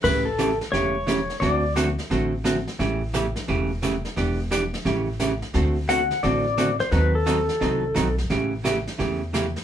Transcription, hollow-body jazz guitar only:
X:1
M:4/4
L:1/16
Q:"Swing" 1/4=174
K:Amix
V:1 name="Hollow-body jazz guitar"
[C,E,A,CG]2 z2 [C,E,A,CG] z3 [C,E,A,CG]2 z2 [C,E,A,CG] z3 | [D,A,=CFA]2 z2 [D,A,CFA] z3 [D,A,CFA]2 z2 [D,A,CFA] z3 | [C,E,A,CG]2 z2 [C,E,A,CG] z3 [C,E,A,CG]2 z2 [C,E,A,CG] z3 | [E,B,DG]2 z2 [E,B,DG] z3 [C,E,A,CG]2 z2 [C,E,A,CG] z3 |
[D,A,=CFA]2 z2 [D,A,CFA] z3 [D,A,CFA]2 z2 [D,A,CFA] z3 | [^D,F,^B,^DA]2 z2 [D,F,B,DA] z3 [D,F,B,DA]2 z2 [D,F,B,DA] z3 | [C,E,A,CG]2 z2 [C,E,A,CG] z3 [C,E,A,CG]2 z2 [C,E,A,CG] z3 |]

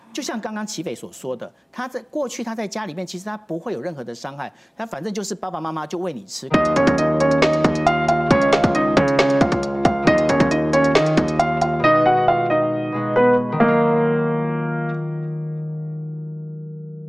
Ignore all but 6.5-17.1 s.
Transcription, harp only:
X:1
M:4/4
L:1/8
Q:1/4=136
K:Ebm
V:1 name="Harp" clef=bass
[E,G,F]8 | [D,A,F]8 | [E,G,F]8 | [C,A,G]4- [C,A,G] [C,A,G]3 |
[E,G,F]8- | [E,G,F]8 |]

